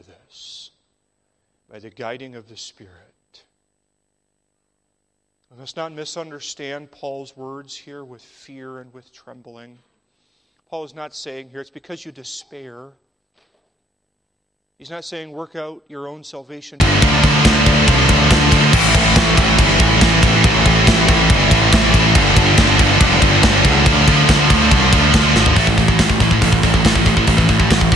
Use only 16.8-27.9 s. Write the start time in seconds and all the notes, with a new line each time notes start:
16.81 G1, kick, ride
16.86 G2 D3
16.94 G2 D3
17.02 D2 D3 F3, kick, ride
17.11 D3 F3
17.18 D3 F3
17.23 D2 D3, kick, ride
17.27 F3
17.34 D3 F3
17.42 D2 D3 F3, kick, ride
17.46 snare
17.50 D3 F3
17.57 D3 F3
17.64 D2 D3 F3, kick, ride
17.72 D3 F3
17.81 D3 F3
17.88 C2 D3 F3, kick, ride
17.96 D3 F3
18.05 D3 F3
18.09 D2 D3 F3, kick, ride
18.18 D3 F3
18.26 D3 F3
18.31 D2, kick, snare, ride
18.35 D3 F3
18.42 D3 F3
18.49 D2 D3 F3, kick, ride
18.58 D3 F3
18.66 D3 F3
18.73 A1 A2 E3, kick, crash
18.80 A2 E3
18.88 A2 E3
18.95 A1 A2 E3, kick, ride
19.03 A2 E3
19.11 A2 E3
19.16 A1 A2 E3, kick, snare, ride
19.26 A2 E3
19.34 A1 A2 E3, kick
19.38 ride
19.42 A2 E3
19.50 A2 E3
19.58 G1 A2 E3, kick, ride
19.65 A2 E3
19.73 A2 E3
19.80 A1 A2 E3, kick, ride
19.89 A2 E3
19.96 A2 E3
20.01 A1 A2 E3, kick, snare, ride
20.12 A2 E3
20.20 A1 A2 E3, kick, ride
20.28 A2 E3
20.35 A2 E3
20.44 A1 A2 E3, kick, ride
20.52 A2 E3
20.59 A2 E3
20.66 A1 A2 E3, kick, ride
20.75 A2 E3
20.82 A2 E3
20.87 A1, kick, snare, ride
20.91 A2 E3
20.99 A2 E3
21.06 A1 A2 E3, kick, ride
21.13 A2 E3
21.22 A2 E3
21.29 G1 A2 E3, kick, ride
21.37 A2 E3
21.45 A2 E3
21.51 A1 A2 E3, kick, ride
21.60 A2 E3
21.68 A2 E3
21.73 A1 A2, kick, snare, ride
21.77 E3
21.84 A2 E3
21.91 A1 A2 E3, kick, ride
21.99 A2 E3
22.07 A2 E3
22.15 G1 G2 D3, kick, ride
22.22 G2 D3
22.29 G2 D3
22.36 G1 G2 D3, kick, ride
22.45 G2 D3
22.53 G2 D3
22.58 G1 D3, kick, snare, ride
22.62 G2
22.68 G2 D3
22.76 G1 G2 D3, kick, ride
22.84 G2 D3
22.92 G2 D3
22.99 F1 G2 D3, kick, ride
23.07 G2 D3
23.15 G2 D3
23.22 G1 G2 D3, kick, ride
23.31 G2 D3
23.38 G2 D3
23.43 G1, kick, snare, ride
23.47 G2 D3
23.54 G2 D3
23.61 G2 D3, kick, ride
23.65 C#2
23.70 G2 D3
23.77 G2 D3
23.86 D2 D3 F3, kick, ride
23.93 D3 F3
24.01 D3 F3
24.07 D2 D3 F3, kick, ride
24.17 D3 F3
24.25 D2 D3 F3, kick
24.29 D3 F3, snare, ride
24.40 D3 F3
24.48 D2 D3 F3, kick, ride
24.56 D3 F3
24.63 D3 F3
24.71 C2 D3 F3, kick, ride
24.79 D3 F3
24.87 D3 F3
24.93 D2 D3 F3, kick, ride
25.02 D3 F3
25.10 D3 F3
25.14 D2 D3 F3, kick, snare, ride
25.25 D3 F3
25.33 G#1 D3 F3, snare
25.41 D3 F3
25.46 D3 F3, floor tom
25.56 A1 A2 E3 A3, kick, open hi-hat
25.67 A2 E3, kick
25.77 A1 A2 E3, kick, open hi-hat
25.88 A2 E3, kick
25.99 A1 A2 E3, kick, snare, open hi-hat
26.10 kick
26.20 A1 A2 E3, kick, open hi-hat
26.31 A2 E3, kick
26.41 A1 A2 E3, kick, open hi-hat
26.53 kick
26.63 A1 A2 E3, kick, open hi-hat
26.74 A2 E3, kick
26.85 A1 A2 E3, kick, snare, open hi-hat
26.96 A2 E3, kick
27.06 A1 A2 E3, kick, open hi-hat
27.17 A2 E3, kick
27.27 A1 A2 E3, kick, open hi-hat
27.37 A2 E3, kick
27.49 A1 A2 E3, kick, open hi-hat
27.60 A2 E3, kick
27.70 A1 A2 E3, kick, snare, open hi-hat
27.81 kick
27.92 A1, kick, open hi-hat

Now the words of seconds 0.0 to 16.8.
this by the guiding of the Spirit. We must not misunderstand Paul's words here with fear and with trembling. Paul is not saying here it's because you despair. He's not saying work out your own salvation